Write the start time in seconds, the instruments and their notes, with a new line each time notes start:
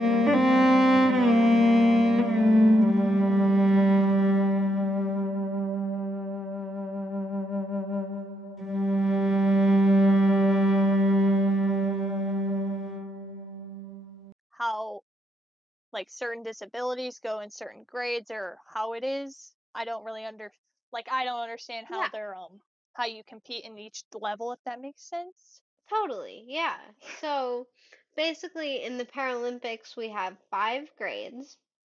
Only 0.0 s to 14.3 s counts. Already playing: duduk G3, cello A#3
0.27 cello D4
0.34 cello C4
1.10 cello B3
1.29 cello A#3
2.19 cello A#3
2.32 cello A3
2.82 cello G3
8.61 duduk G3, cello G3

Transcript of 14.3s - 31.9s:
how like certain disabilities go in certain grades or how it is. I don't really under like I don't understand how Yeah, they're um how you compete in each level if that makes sense. totally. Yeah. So basically, in the Paralympics, we have five grades,